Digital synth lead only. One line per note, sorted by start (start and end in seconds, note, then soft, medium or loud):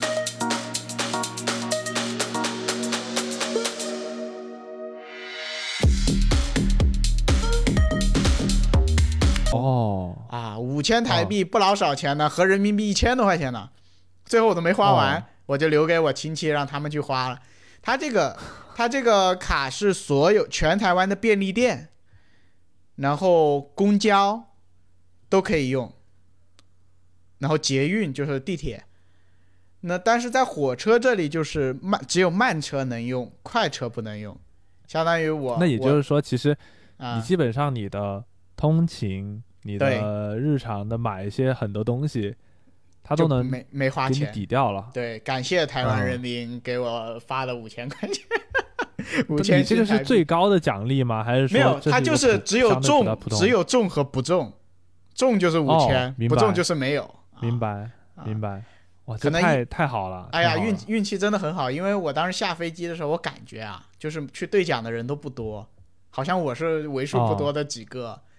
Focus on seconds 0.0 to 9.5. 0.03 0.12 D#5 medium
0.17 0.23 D#5 medium
1.72 1.81 D#5 medium
1.86 1.93 D#5 medium
3.55 3.67 A#4 medium
7.43 7.55 A#4 medium
7.77 7.86 D#5 medium
7.91 7.97 D#5 medium
9.46 9.52 D#5 medium